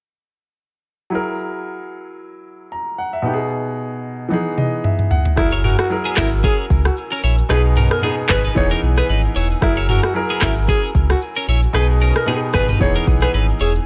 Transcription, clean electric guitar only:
5.52 E4 C#5
5.64 C#4 A#4
6.05 B3 G#4
6.18 C#4 A#4
6.44 C#4 G#4
7.12 C#4 A#4
7.24 E4 C#5
7.50 D#4 B4
7.77 C#4 A#4
8.03 B3 G#4
8.30 B3 G#4
8.45 D#4 B4
8.71 C#4 A#4
8.98 B3 G#4
9.09 D#4 B4
9.36 E4 C#5
9.77 E4 C#5
9.89 C#4 A#4
10.30 B3 G#4
10.42 C#4 A#4
10.69 C#4 G#4
11.37 C#4 A#4
11.49 E4 C#5
11.75 D#4 B4
12.02 C#4 A#4
12.28 B3 G#4
12.54 B3 G#4
12.69 D#4 B4
12.96 C#4 A#4
13.22 B3 G#4
13.34 D#4 B4
13.61 E4 C#5

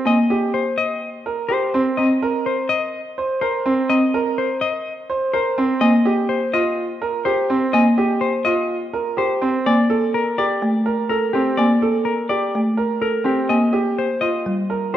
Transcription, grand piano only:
Already playing: C4
0.30 G4
1.26 A#4
1.50 G4
1.74 C4
2.22 A#4
3.18 C5
3.42 A#4
3.66 C4
4.14 A#4
5.10 C5
5.34 A#4
5.58 C4
6.06 G4
6.54 F4
7.02 A#4
7.26 G4
7.50 C4
7.98 G4
8.46 F4
8.94 A#4
9.17 G4
9.42 C4
9.89 A4
10.38 G4
10.86 A#4
11.10 A4
11.34 C4
11.82 A4
12.30 G4
12.78 A#4
13.01 A4
13.24 C4
13.73 G4
14.22 F4
14.70 A#4
14.94 G4

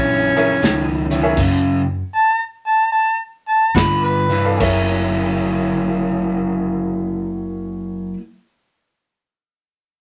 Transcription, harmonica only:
Already playing: C#4
2.16 A5
2.67 A5
2.92 A5
3.48 A5
3.76 F#5 B5
4.04 B4

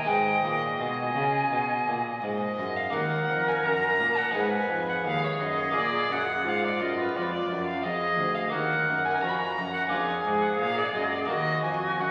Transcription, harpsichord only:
0.04 G#3 D#4 B4
0.09 G#2
0.45 A#2
0.81 B2
1.16 C#3
1.52 B2
1.88 A#2
2.23 G#2
2.59 F#2
2.90 A#3 D#4 A#4
2.95 D#2
3.30 F2
3.66 F#2
4.00 A#2
4.31 B3 D#4 G#4
4.35 G#2
4.70 F2
5.05 D#2
5.41 F#2
5.71 A#3 F4 G#4
5.76 A#2
6.10 F#2
6.46 G#2
6.80 F#2
7.15 F2
7.50 F#2
7.84 F2
8.19 D2
8.49 A#3 D#4 F#4
8.54 D#2
8.89 F#2
9.23 F2
9.58 F#2
9.89 A#3 D4 F4
9.93 F2
10.28 G#2
10.62 A#2
10.95 F#2
11.26 A#3 D#4 F#4
11.30 D#2
11.64 F2
11.99 F#2

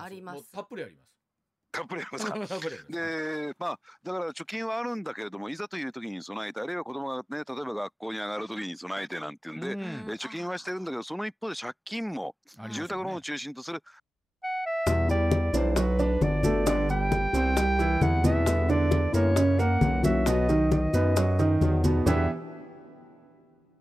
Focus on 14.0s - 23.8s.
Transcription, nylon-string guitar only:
14.86 B2 E3 G3 B3 E4
15.08 G3 B3 E4
15.53 E3 G3 B3 E4
15.76 muted nylon-string guitar stroke
16.21 D3 B3 D4 F#4
16.44 D3 B3 D4 F#4
16.66 D3 G3 B3 G4
16.90 G3 B3
17.33 G3 B3 G4
17.55 muted nylon-string guitar stroke
18.01 E3 G3 C4 E4
18.24 E3 G3 C4 E4
18.46 B2 D3 G3 B3 E4
18.69 G3 B3 E4
19.13 D3 G3 B3 E4
19.36 muted nylon-string guitar stroke
19.81 E3 A#3 C#4 F#4
20.03 E3 A#3 C#4 F#4
20.26 B2 F#3 B3 D#4 F#4
20.49 B3 D#4 F#4
20.93 F#3 B3 D#4 F#4
21.16 muted nylon-string guitar stroke
21.61 F#3 B3 D#4 F#4
21.84 F#3 B3 D#4 F#4
22.06 E2 B2 D3 G3 B3 E4

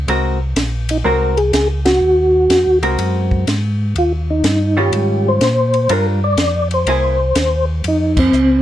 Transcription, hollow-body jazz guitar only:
0.08 G#3 C4 F#4 A#4
1.04 G#3 C4 F#4 A#4
2.83 G#3 C4 F#4 A#4
4.77 D#3 G3 C#4 F4
5.90 G3 D4 F4 A#4
6.88 A#3 E4 G#4

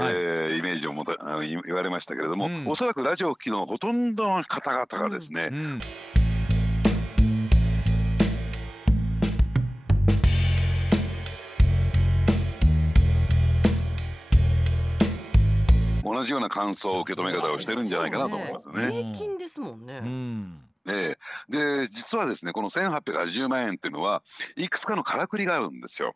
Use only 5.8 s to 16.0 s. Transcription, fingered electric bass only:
6.16 A1
6.49 A1
7.18 A2
7.52 A1
7.86 A1
8.88 A1
9.89 G1
10.24 F1
11.60 F1
11.94 F1
12.62 D#2
12.96 E1
13.29 E1
14.32 E1
15.35 G#1
15.68 A1

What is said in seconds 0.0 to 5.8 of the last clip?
えーイメージをもたあの言言われましたけれども、うん。おそらくラジオを聴きのほとんどの方々がですね、うん。